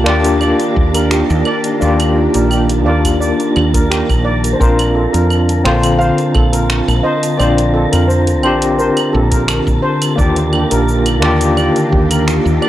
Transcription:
Already playing: D#3 A#3 D4 F4 G4 A#4 A5
0.04 D#2 A#3 D4 F4 D5, finger snap
0.09 G4
0.24 closed hi-hat, cabasa
0.41 D5, cabasa, claves
0.60 closed hi-hat, cabasa
0.76 D#2, kick
0.94 A#4, closed hi-hat, cabasa, claves
1.11 G4, finger snap, cabasa
1.30 D#2, cabasa
1.45 D5, claves
1.64 closed hi-hat, cabasa
1.80 D#2 A#3 D4 F4 D5, cabasa
1.85 G4
2.00 closed hi-hat, cabasa, claves
2.34 A#1 A#4, closed hi-hat, cabasa
2.50 G4, cabasa, claves
2.69 closed hi-hat, cabasa
2.85 D#2 A#3 D4 F4 D5
2.89 A#4
3.04 kick, closed hi-hat, cabasa, claves
3.20 D5, cabasa
3.40 closed hi-hat, cabasa
3.56 D#2, claves
3.74 A#4, kick, closed hi-hat, cabasa
3.90 G4, finger snap, cabasa
4.09 A#1, kick, cabasa, claves
4.25 D5
4.44 closed hi-hat, cabasa
4.53 C5
4.59 A#1 D3 C4 D4 F4 A#4 C5, kick, cabasa
4.79 closed hi-hat, cabasa, claves
4.95 A4
5.13 F2 A#4, closed hi-hat, cabasa
5.30 cabasa, claves
5.49 closed hi-hat, cabasa
5.64 A#1 D3 C4 F4 C5, finger snap
5.83 closed hi-hat, cabasa, claves
5.99 C5 F5, cabasa
6.18 closed hi-hat, cabasa
6.35 A#1 A4, kick, claves
6.53 A#4, closed hi-hat, cabasa
6.70 finger snap, cabasa
6.88 A#1, cabasa, claves
7.03 C5 D#5
7.23 closed hi-hat, cabasa
7.37 A#1 C4 D4 C5 D5, cabasa, claves
7.42 F4
7.58 closed hi-hat, cabasa
7.74 A4
7.92 F2 A#4, closed hi-hat, cabasa, claves
8.07 C5, cabasa
8.27 closed hi-hat, cabasa
8.43 A#1 C4 D4 G4 C5, claves
8.62 closed hi-hat, cabasa
8.78 A#4 C5, cabasa
8.97 closed hi-hat, cabasa, claves
9.13 A#1 A4
9.31 A#4, kick, closed hi-hat, cabasa
9.48 finger snap, cabasa, claves
9.67 A#1, kick, cabasa
9.82 C5
10.02 closed hi-hat, cabasa, claves
10.16 D#2 D#3 A#3 D4 F4 G4 D5, kick, cabasa
10.20 F4 G4
10.36 closed hi-hat, cabasa
10.53 G4, claves
10.71 A#1 A#4, closed hi-hat, cabasa
10.89 cabasa
11.06 closed hi-hat, cabasa, claves
11.20 D#2 A#3 D4 F4 D5, finger snap
11.25 G4
11.41 closed hi-hat, cabasa
11.57 D5, cabasa, claves
11.76 closed hi-hat, cabasa
11.92 D#2 G4, kick
12.10 A#4, closed hi-hat, cabasa, claves
12.28 finger snap, cabasa
12.45 D#2, cabasa
12.62 D5, claves

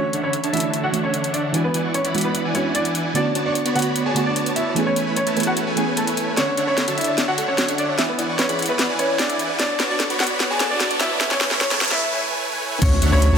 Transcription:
Already playing: E3 A3 C#4 D4 F#4 C#5
0.13 D3 D4 C#5 E5 F#5, closed hi-hat
0.23 D3 C#4 D4 C#5 E5 B5
0.33 closed hi-hat
0.44 D3 D4 C#5 E5 A5, closed hi-hat
0.52 E3 A3 C#4 D4 E4 F#4 E5, closed hi-hat
0.57 closed hi-hat
0.60 closed hi-hat
0.74 closed hi-hat
0.83 D3 D4 F#4 C#5 E5 F#5
0.92 E3 A3 D4 C#5, closed hi-hat
0.96 F#4
1.04 C#4 C#5
1.14 closed hi-hat
1.24 closed hi-hat
1.33 D4 D5, closed hi-hat
1.52 E3 G#3 B3 D4 E4 F#4 D5 F#5 G#5, closed hi-hat
1.64 B3 B4
1.74 E3 E4 D5 F#5 G#5, closed hi-hat
1.85 E3 E4 D5 F#5 C#6
1.94 C#4 C#5, closed hi-hat
2.05 E3 E4 D5 F#5 B5, closed hi-hat
2.13 E3 G#3 B3 D4 F#4, closed hi-hat
2.18 closed hi-hat
2.21 B3 B4, closed hi-hat
2.35 closed hi-hat
2.45 E3 E4 D5 F#5 G#5
2.53 E3 G#3 B3 C#4 D4 C#5, closed hi-hat
2.57 F#4
2.75 D4 D5, closed hi-hat
2.85 closed hi-hat
2.95 closed hi-hat
3.13 D3 A3 B3 C#4 D4 F#4 C#5 D5 A5, closed hi-hat
3.17 F#4
3.35 B3 F#4 C#5 D5 A5, closed hi-hat
3.45 B3 D4 F#4 C#5 D5 C#6
3.55 closed hi-hat
3.66 B3 F#4 C#5 D5 B5, closed hi-hat
3.74 D3 A3 B3 C#4 F#4 F#5, closed hi-hat
3.79 closed hi-hat
3.82 closed hi-hat
3.96 closed hi-hat
4.06 B3 F#4 G#4 C#5 D5 G#5 A5
4.13 D3 A3 B3 F#4, closed hi-hat
4.26 D4 D5
4.36 closed hi-hat
4.46 closed hi-hat
4.56 E4 E5, closed hi-hat
4.74 E3 A3 B3 C#4 E4 G#4 B4 C#5 G#5, closed hi-hat
4.86 C#4 C#5
4.96 A3 E4 B4 C#5 G#5, closed hi-hat
5.07 A3 E4 B4 C#5 B5
5.17 C#4 C#5, closed hi-hat
5.27 A3 E4 B4 C#5 A5, closed hi-hat
5.36 E3 A3 B3 C#4 G#4, closed hi-hat
5.40 closed hi-hat
5.43 F#4 F#5, closed hi-hat
5.57 closed hi-hat
5.67 A3 E4 B4 C#5 G#5
5.75 E3 A3 B3 C#4 G#4 G#5, closed hi-hat
5.79 G#4
5.97 A4 A5, closed hi-hat
6.07 A3 E4 B4 C#5 G#5, closed hi-hat
6.17 closed hi-hat
6.37 D3 C#4 D4 C#5 D5 E5 F#5, snare, closed hi-hat, riser
6.57 D3 D4 C#5 E5 F#5, closed hi-hat
6.67 D3 C#4 D4 C#5 E5 B5
6.78 A4, snare, closed hi-hat
6.88 D3 D4 F#4 C#5 E5 A5, closed hi-hat
6.97 E4 E5, closed hi-hat
7.01 closed hi-hat
7.04 D5, closed hi-hat
7.18 C#5, snare, closed hi-hat
7.28 D3 D4 F#4 C#5 E5 F#5
7.38 A4, closed hi-hat
7.48 C#4 C#5
7.58 F#4, snare, closed hi-hat
7.68 D5, closed hi-hat
7.78 D4 D5, closed hi-hat
7.88 C#5
7.98 E3 E4 D5 E5 F#5 G#5, snare, closed hi-hat
8.09 B3 B4
8.18 E3 E4 D5 F#5 G#5, closed hi-hat
8.29 E3 E4 D5 F#5 C#6
8.38 C#4 B4 C#5, snare, closed hi-hat
8.49 E3 E4 G#4 D5 F#5 B5, closed hi-hat
8.59 closed hi-hat
8.62 closed hi-hat
8.66 B3 B4 E5, closed hi-hat
8.79 D5, snare, closed hi-hat
8.89 E3 E4 D5 F#5 G#5
8.99 C#4 B4 C#5, closed hi-hat
9.19 D4 G#4 D5, snare, closed hi-hat
9.29 E5, closed hi-hat
9.39 closed hi-hat
9.49 D5
9.59 B3 D4 F#4 C#5 D5 A5, snare, closed hi-hat
9.80 B3 F#4 B4 C#5 D5 A5, snare, closed hi-hat
9.90 B3 D4 F#4 C#5 D5 C#6
10.00 A4, snare, closed hi-hat
10.10 B3 F#4 C#5 D5 B5, closed hi-hat
10.20 F#4 F#5, snare, closed hi-hat
10.23 closed hi-hat
10.27 D5, closed hi-hat
10.40 B4, snare, closed hi-hat
10.50 B3 F#4 G#4 C#5 D5 G#5 A5
10.60 A4, snare, closed hi-hat
10.70 D4 D5
10.80 F#4, snare, closed hi-hat
10.91 D5, closed hi-hat
11.00 E4 E5, snare, closed hi-hat
11.11 B4
11.21 A3 E4 B4 C#5 E5 G#5, snare, closed hi-hat
11.31 C#4 C#5, snare
11.41 A3 E4 B4 C#5 G#5, snare, closed hi-hat
11.51 A3 E4 B4 C#5 B5, snare
11.61 C#4 A4 C#5, snare, closed hi-hat
11.71 A3 E4 G#4 B4 C#5 A5, snare, closed hi-hat
11.81 snare, closed hi-hat
11.84 closed hi-hat
11.88 E4 E5, snare, closed hi-hat
12.11 A3 E4 B4 C#5 G#5
12.52 A3 E4 B4 C#5 G#5
12.82 D2 D3 C#4 D4 C#5 E5 F#5, kick, closed hi-hat, crash, impact
13.02 D2 D3 D4 C#5 E5 F#5, closed hi-hat
13.12 D2 D3 C#4 D4 C#5 E5 B5
13.22 closed hi-hat
13.32 D2 D3 D4 C#5 E5 A5

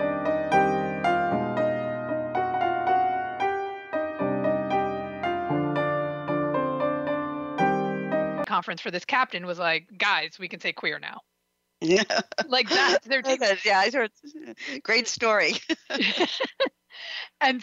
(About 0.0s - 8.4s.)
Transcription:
Already playing: D#3 G3 C4 D#4 G4 D#5 G5
0.00 D4 D5
0.25 D#4 D#5
0.52 D#3 G3 C4 G4 G5
1.04 F4 F5
1.31 B2 G#3 D#4
1.57 D#4 D#5
2.09 D#4 D#5
2.35 F#4 F#5
2.54 F#5
2.61 F4 F5
2.87 F#4 F#5
3.40 G4 G5
3.93 D#4 D#5
4.19 C3 G3 D4 D#4 D5
4.44 D#4 D#5
4.70 G4 G5
5.23 F4 F5
5.49 D3 F3 D4
5.76 D4 D5
6.28 D3 F3 D4 D5
6.54 C4 C5
6.80 D4 D5
7.07 D4 D5
7.58 D#3 G3 C4 G4 G5
8.12 D#4 D#5
8.38 D4 D5

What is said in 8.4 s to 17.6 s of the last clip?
conference for this captain was like, guys, we can say queer now. Yeah. like that. They're yeah, I heard. Great story. and